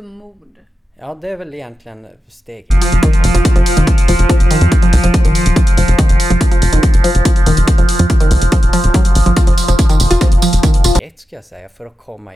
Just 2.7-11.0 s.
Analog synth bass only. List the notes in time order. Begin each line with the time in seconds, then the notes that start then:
2.71 F1
2.92 F1
3.24 F1
3.34 F1
3.56 F1
3.77 F1
4.08 F1
4.19 F1
4.40 F1
4.61 F2
4.93 C2
5.03 F1
5.25 D#1
5.46 D#1
5.77 F1
5.88 F1
6.09 F1
6.30 F1
6.62 F1
6.73 F1
6.94 F1
7.15 F1
7.46 F1
7.57 F1
7.78 F1
7.99 F2
8.31 C2
8.41 F1
8.63 D#1
8.84 D#1
9.15 G#1
9.26 G#1
9.47 F1
9.68 F1
10.00 F1
10.11 F1
10.32 F1
10.53 F1
10.84 F1
10.95 F1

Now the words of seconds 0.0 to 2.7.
mod? Ja, det är väl egentligen steg